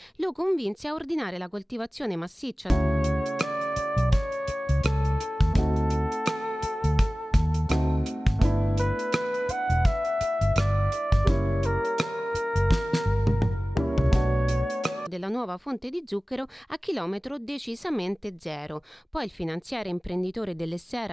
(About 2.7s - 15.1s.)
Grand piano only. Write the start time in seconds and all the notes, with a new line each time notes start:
Already playing: A3
2.70 C#3 E4 F#4
5.53 A3 C4 D#4
5.59 F#4
7.69 A3 C4 D#4 F#4
8.39 A3 B3 D4
8.45 E4
11.24 G3 A#3 C#4
11.29 E4
13.75 G3 A#3 C#4 E4
14.10 A3 B3 D4
14.15 F#4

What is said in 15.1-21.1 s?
della nuova fonte di zucchero a chilometro decisamente zero. Poi il finanziere imprenditore dell'Essera